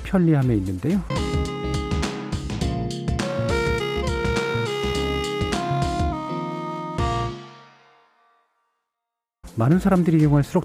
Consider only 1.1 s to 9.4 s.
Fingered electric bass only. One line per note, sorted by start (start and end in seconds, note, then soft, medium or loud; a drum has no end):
1.34 1.43 D#2 loud
1.64 1.73 C2 medium
1.92 2.01 D#2 medium
2.33 2.47 C#2 loud
2.51 2.60 A1 loud
2.62 2.85 A#1 loud
3.08 3.18 A#1 loud
3.38 3.47 A#2 loud
3.67 3.76 A#1 medium
3.96 4.05 C#2 medium
4.25 4.34 A#1 medium
4.54 4.63 A#2 loud
4.83 4.93 C2 loud
4.95 5.19 C#2 loud
5.41 5.51 C#2 loud
5.53 muted fingered electric bass stroke soft
5.70 5.80 C#3 medium
6.00 6.09 D#2 loud
6.98 7.26 A#1 loud